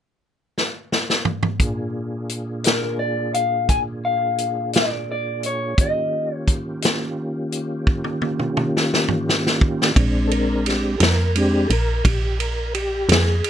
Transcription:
0.58 snare
0.92 snare
1.10 snare
1.25 mid tom
1.43 mid tom
1.60 A#2 A#3 D4 F4 G#4, kick, closed hi-hat
2.29 closed hi-hat
2.64 A#4, snare, closed hi-hat
2.99 D5
3.34 F5, closed hi-hat
3.69 G#5, kick, closed hi-hat
4.05 F5
4.38 closed hi-hat
4.73 D5, snare, closed hi-hat
5.12 D5
5.43 C#5, closed hi-hat
5.77 D#3 A#3 C#4 F4 G4, kick, closed hi-hat
5.81 D#5
6.34 C#5
6.48 kick, closed hi-hat
6.82 snare, closed hi-hat
7.52 closed hi-hat
7.87 kick
8.04 high tom
8.22 high tom
8.39 mid tom
8.57 mid tom
8.77 snare
8.94 snare
9.08 mid tom
9.29 snare
9.47 snare
9.61 kick
9.82 snare
9.94 A#1 G#3 C4 D4, kick, ride
10.27 A4, ride
10.32 A#4
10.66 G4, snare, ride
10.98 F2 A4, ride
11.02 A#4, snare
11.35 G#3 C4 D4 G4, ride
11.67 A#1 A4, ride
11.73 A#4
12.04 A#1 G4, kick, ride
12.39 A#4, ride
12.75 G4, ride
13.09 F2 G#4, snare, ride
13.44 ride

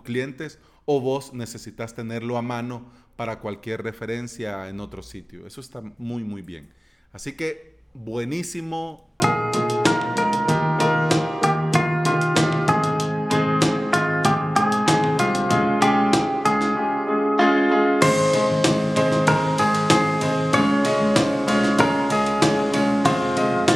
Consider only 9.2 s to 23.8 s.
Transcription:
Already playing: A#2 D#4 F4 A#4
9.20 A#1 A#3 D#4 F4 A#4, kick, closed hi-hat
9.24 G#4
9.53 A#2 A#3 D#4 F4 G#4, closed hi-hat, floor tom
9.70 closed hi-hat
9.85 A#1 A#3 D#4 F4 A#4, kick, snare, closed hi-hat
10.01 floor tom
10.17 C#2 A#3 D#4 F4 A#4, closed hi-hat
10.33 closed hi-hat, floor tom
10.47 D#2 D#3 A#3 D#4 F4 G4, kick, closed hi-hat
10.79 D#2 A#3 D#4 F4 A#4, closed hi-hat, floor tom
11.10 A#3 D#4 F4 G4, kick, snare, closed hi-hat
11.42 D#2 A#3 D#4 F4 G4, closed hi-hat
11.72 D#2 A#3 D#4 F4 A#4, kick, closed hi-hat
12.05 D#3 A#3 D#4 F4 G4, closed hi-hat, floor tom
12.21 closed hi-hat
12.35 D#2 A#3 D#4 F4 G4, kick, snare, closed hi-hat
12.53 floor tom
12.67 G#1 G#2 G#3 C4 D#4 G#4, kick, closed hi-hat
12.84 closed hi-hat, floor tom
13.00 closed hi-hat
13.30 G#1 G#3 C4 D#4 G#4, closed hi-hat, floor tom
13.61 G#3 C4 D#4 G#4, kick, snare, closed hi-hat
13.93 G#1 G#3 C4 D#4 F4 G#4, closed hi-hat
14.24 G#1 G#3 C4 D#4 G4 G#4, kick, closed hi-hat
14.55 G#2 G#3 C4 D#4 G#4, closed hi-hat, floor tom
14.72 closed hi-hat
14.86 G#1 G#3 C4 D#4 G#4, kick, snare, closed hi-hat
15.04 floor tom
15.17 C2 G#3 C4 D#4 F4 G4, closed hi-hat
15.35 closed hi-hat, floor tom
15.49 C#2 C#3 G#3 C#4 F4 G#4, kick, closed hi-hat
15.81 C#2 G#3 C#4 F4 G4 G#4, closed hi-hat, floor tom
16.12 G#3 C#4 F4 G#4, kick, snare, closed hi-hat
16.44 C#2 G#3 C#4 F4 G#4, closed hi-hat
16.61 snare
16.75 G#3 C#4 F4 G4
17.07 G#3 C#4 F4 G#4
17.39 G#3 C#4 F4 G#4
17.70 G#3 C#4 F4 G#4
18.01 G#1 G#2 G#3 C4 D#4 G#4 C5, kick, crash, ride
18.32 G#3 C4 D#4 G#4 C5, floor tom, ride
18.50 G#1
18.64 G#1 G#3 C4 D#4 G#4 C5, kick, snare, ride
18.95 G#1 G#3 C4 D#4 G#4 C5, floor tom, ride
19.12 snare
19.27 G#1 G#3 C4 D#4 G#4 A#4 C5, kick, ride
19.58 G#1 G#3 C4 D#4 G#4 C5, ride
19.75 ride
19.90 G#1 G#3 C4 D#4 G#4 C5, kick, snare, ride
20.21 G#1 G#3 C4 D#4 G#4 C5, floor tom, ride
20.53 C#2 C#3 G#3 C#4 F4 G#4 C#5, kick, ride
20.84 G#3 C#4 F4 G#4 D#5, floor tom, ride
21.00 C#2
21.16 C#2 G#3 C#4 F4 G#4 C5, kick, snare, ride
21.47 C#2 G#3 C#4 F4 G#4 C#5, floor tom, ride
21.64 snare
21.78 C#2 G#3 C#4 F4 G#4 A#4 C#5, kick, ride
22.09 C#2 G#3 C#4 F4 G#4 D#5, ride
22.26 ride
22.41 C#2 G#3 C#4 F4 G#4 C#5, kick, snare, ride
22.72 C#2 G#3 C#4 F4 G#4 C#5, floor tom, ride
23.04 F1 G#3 C4 F4 G#4 C5, kick, ride
23.36 G#3 C4 F4 G#4 D#5, floor tom, ride
23.52 F1
23.67 F1 G#3 C4 F4 G#4 C5, kick, snare, ride

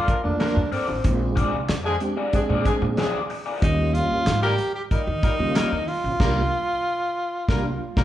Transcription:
Already playing: F4
0.08 F3 A#3 D4 A#4, muted overdriven electric guitar stroke, kick, closed hi-hat
0.24 F2 A3 A#3 D4 F4, muted overdriven electric guitar stroke
0.40 F3 A#3 D4 A#4, muted overdriven electric guitar stroke, snare, clap, closed hi-hat
0.57 G2
0.72 A#3 C4 F4 A4 D5, open hi-hat
0.88 A1 D4 F4, muted overdriven electric guitar stroke
1.04 A#1 G#3 C4 D4 E4, kick, closed hi-hat
1.11 F4
1.36 C4 F4 G#4 D5, kick, closed hi-hat
1.53 C2
1.69 F2, muted overdriven electric guitar stroke, snare, clap, closed hi-hat
1.84 F3 G#3 D4 G#4, muted overdriven electric guitar stroke
2.00 G#3 C4 D4 G4, closed hi-hat
2.17 C4 F4 G#4 D5
2.33 F3 G#3 C4 D4 G4 G#4, muted upright bass stroke, muted overdriven electric guitar stroke, kick, closed hi-hat
2.39 G#4
2.50 A#2 C4 F4 G#4 D5
2.65 F3 G#3 D4 G#4, muted overdriven electric guitar stroke, kick, closed hi-hat
2.82 A#2, muted overdriven electric guitar stroke
2.97 F3 G#3 C4 D4 F4 G#4 D5, snare, clap, closed hi-hat
3.30 muted overdriven electric guitar stroke, open hi-hat
3.46 C4 F4 G#4 D5
3.62 D#2 G3 A#3 C#4 D#4 F4, kick, closed hi-hat
3.94 F4, closed hi-hat
4.11 G2
4.27 G#2, snare, clap, closed hi-hat
4.42 G3 A#3 F4 G4 A#4
4.58 closed hi-hat
4.75 G4
4.91 G3 A#3 D#4 F4 A#4, muted upright bass stroke, kick, closed hi-hat
5.07 D#3
5.23 G3 A#3 F4 A#4, kick, closed hi-hat
5.39 C#3 G3 A#3 C#4 F4
5.55 G3 A#3 F4 A#4, snare, clap, closed hi-hat
5.72 D#3
5.88 F4, open hi-hat
6.04 B1 C#4 F4
6.20 C2 G3 A#3 D4 F4 A#4, kick, snare, crash
7.48 C2 G3 A#3 D4 F4 A#4, kick, snare
7.55 F4
7.96 C2 G3 A#3 D4 F4 A#4, kick, snare

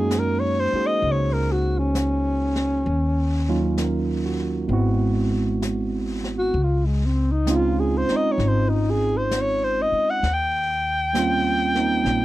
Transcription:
Already playing: F#2 G#3 A#3 C#4 D#4 F#4 G#4
0.11 brush sweep, snare, hi-hat pedal
0.19 A#4
0.40 C#5
0.59 C5
0.73 D#4 F#4 G#4 C5, muted upright bass stroke
0.86 D#5
1.02 C#2, brush sweep
1.11 C#5
1.33 A#4
1.52 F#4
1.78 C#4
1.95 brush sweep, snare, hi-hat pedal
2.56 snare
2.86 D#2, brush sweep
3.49 F#3 A#3 C#4 D#4 F4
3.78 A#4, brush sweep, snare, hi-hat pedal
4.26 F#4
4.68 G#1 G#3 B3 C4 E4, brush sweep
4.73 F#4
5.62 brush sweep, snare, hi-hat pedal
6.24 snare
6.38 F#4
6.54 C#2, brush sweep
6.63 F4
6.85 G#3
7.05 C4
7.32 D#4
7.46 G#3 C4 C#4 D#4, brush sweep, snare, hi-hat pedal
7.50 F4
7.55 F4
7.79 G#4
7.97 C5
8.08 C4 D#4, muted upright bass stroke, snare
8.16 D#5
8.32 C#5
8.38 G#1, brush sweep, snare
8.47 C5
8.69 D#4
8.90 G#4
9.17 C5
9.31 brush sweep, snare, hi-hat pedal
9.41 C#5
9.64 C5
9.82 D#5
9.92 muted upright bass stroke
10.10 F#5
10.23 D#2, brush sweep, snare
10.34 G5
11.13 G3 A#3 C4 C#4, brush sweep, snare, hi-hat pedal
11.18 F4
11.75 A#3 C4 D#4, snare
12.05 A#1, brush sweep, snare

